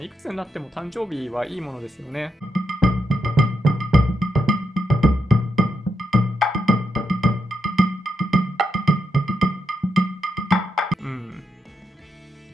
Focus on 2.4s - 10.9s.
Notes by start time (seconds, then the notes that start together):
2.42 taiko high
2.55 taiko high, high woodblock
2.69 taiko high, high woodblock
2.82 taiko, taiko low-mid, taiko mid, taiko high, high woodblock
2.97 taiko high
3.10 taiko low-mid, taiko mid, taiko high, high woodblock
3.23 taiko low-mid, taiko mid, taiko high, high woodblock
3.37 taiko low-mid, taiko mid, taiko high, high woodblock
3.53 taiko high
3.66 taiko low-mid, taiko mid, taiko high, high woodblock
3.80 taiko high, high woodblock
3.93 taiko, taiko low-mid, taiko mid, taiko high, high woodblock
4.08 taiko high
4.22 taiko high, high woodblock
4.35 taiko low-mid, taiko mid, taiko high, high woodblock
4.49 taiko high, high woodblock
4.62 taiko high
4.76 taiko high, high woodblock
4.90 taiko low-mid, taiko mid, taiko high, high woodblock
5.03 taiko, taiko low-mid, taiko mid, taiko high, high woodblock
5.18 taiko high
5.31 taiko low-mid, taiko mid, taiko high, high woodblock
5.45 taiko high
5.58 taiko low-mid, taiko mid, taiko high, high woodblock
5.72 taiko high
5.86 taiko high
6.00 taiko high, high woodblock
6.13 taiko low-mid, taiko high, high woodblock
6.41 taiko rim, high woodblock
6.55 taiko high, high woodblock
6.68 taiko low-mid, taiko high, high woodblock
6.95 taiko low-mid, high woodblock
7.10 taiko high, high woodblock
7.23 taiko low-mid, taiko high, high woodblock
7.51 high woodblock
7.64 taiko high, high woodblock
7.78 taiko high, high woodblock
8.06 high woodblock
8.19 taiko high, high woodblock
8.33 taiko mid, taiko high, high woodblock
8.60 taiko rim, high woodblock
8.74 taiko high, high woodblock
8.88 taiko mid, taiko high, high woodblock
9.14 taiko mid, high woodblock
9.28 taiko high, high woodblock
9.41 taiko mid, taiko high, high woodblock
9.69 high woodblock
9.84 taiko high
9.96 taiko high, high woodblock
10.23 high woodblock
10.37 taiko high, high woodblock
10.51 taiko rim, taiko high, high woodblock
10.78 taiko rim, high woodblock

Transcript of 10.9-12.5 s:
うん。